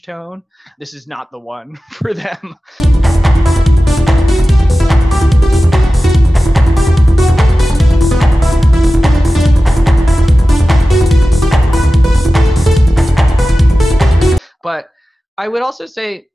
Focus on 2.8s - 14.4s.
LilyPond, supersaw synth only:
\new Staff \with { instrumentName = "Supersaw synth" } { \time 4/4 \key e \minor \tempo 4 = 145 r4. e'8 r8 d'16 r16 e'16 r16 fis'16 r16 | g'16 r8 e'16 r8 g'16 r8 g'16 r8 fis'16 r8 fis'16 | r4. g'8 r8 fis'16 r16 a'16 r16 b'16 r16 | e'16 r8 b16 r8 e'16 r8 e'16 r8 d'16 r8 d'16 |
r4. e'8 r8 d'16 r16 e'16 r16 fis'16 r16 | b'16 r8 g'16 r8 b'16 r8 b'16 r8 a'16 r8 a'16 | r4. b'8 r8 a'16 r16 g'16 r16 fis'16 r16 | }